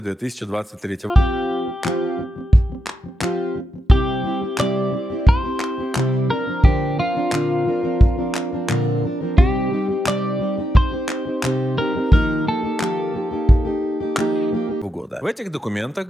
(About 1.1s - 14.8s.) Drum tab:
CP |--x--xx-|--x--xx-|--x--xx-|--x--xx-|
BD |o---o---|o---o---|o---o---|o---o---|

CP |--x---x-|
BD |o---o---|